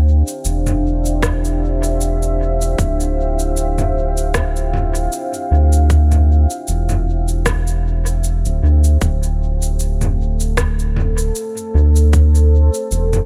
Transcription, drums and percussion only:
0.28 cabasa soft
0.45 cabasa medium
0.67 mid tom medium
0.67 cabasa soft
1.06 cabasa soft
1.23 kick loud
1.23 cross-stick medium
1.23 cabasa medium
1.45 cabasa soft
1.84 cabasa soft
2.01 cabasa soft
2.23 cabasa soft
2.62 cabasa soft
2.78 kick loud
2.78 cabasa soft
3.01 cabasa soft
3.39 cabasa soft
3.57 cabasa medium
3.78 mid tom medium
3.78 cabasa soft
4.18 cabasa soft
4.34 kick loud
4.34 cross-stick medium
4.34 cabasa soft
4.56 cabasa soft
4.74 mid tom medium
4.95 cabasa soft
5.12 cabasa soft
5.34 cabasa soft
5.73 cabasa soft
5.90 kick loud
5.90 cabasa soft
6.12 mid tom medium
6.12 cabasa soft
6.50 cabasa soft
6.68 cabasa soft
6.89 mid tom medium
6.89 cabasa soft
7.28 cabasa soft
7.46 kick loud
7.46 cross-stick medium
7.46 cabasa soft
7.67 cabasa soft
8.06 cabasa soft
8.24 cabasa soft
8.45 cabasa soft
8.84 cabasa soft
9.01 kick loud
9.01 cabasa soft
9.23 cabasa soft
9.62 cabasa soft
9.80 cabasa soft
10.01 mid tom medium
10.01 cabasa soft
10.40 cabasa soft
10.57 kick loud
10.57 cross-stick medium
10.57 cabasa soft
10.79 cabasa soft
10.96 mid tom medium
11.18 cabasa soft
11.35 cabasa soft
11.57 cabasa soft
11.96 cabasa soft
12.13 kick loud
12.13 cabasa soft
12.35 cabasa soft
12.74 cabasa soft
12.92 cabasa soft
13.13 mid tom medium
13.13 cabasa soft

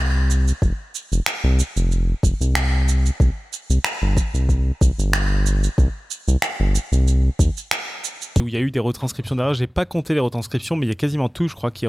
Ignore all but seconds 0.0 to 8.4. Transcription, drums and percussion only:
0.31 shaker medium
0.48 shaker soft
0.62 kick loud
0.62 shaker soft
0.95 shaker medium
1.13 shaker soft
1.26 finger snap medium
1.26 shaker soft
1.60 shaker medium
1.77 shaker soft
1.92 shaker soft
2.23 kick loud
2.23 shaker medium
2.41 shaker soft
2.55 finger snap loud
2.55 shaker soft
2.89 shaker medium
3.06 shaker soft
3.20 kick loud
3.20 shaker soft
3.53 shaker medium
3.70 shaker soft
3.84 finger snap medium
3.84 shaker soft
4.17 kick loud
4.17 shaker medium
4.35 shaker soft
4.49 kick medium
4.49 shaker soft
4.81 kick loud
4.81 shaker medium
4.99 shaker soft
5.13 finger snap medium
5.13 shaker soft
5.46 shaker medium
5.64 shaker soft
5.78 kick loud
5.78 shaker soft
6.11 shaker medium
6.28 shaker soft
6.42 finger snap medium
6.42 shaker soft
6.75 shaker medium
6.93 shaker soft
7.08 shaker soft
7.39 kick loud
7.39 shaker medium
7.57 shaker soft
7.71 finger snap medium
7.71 shaker soft
8.04 shaker medium
8.22 shaker soft
8.36 kick loud
8.36 open hi-hat soft
8.36 shaker soft

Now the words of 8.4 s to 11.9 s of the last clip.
où il y a eu des retranscriptions derrière. J'ai pas compté les retranscriptions, mais il y a quasiment tout, je crois, qui est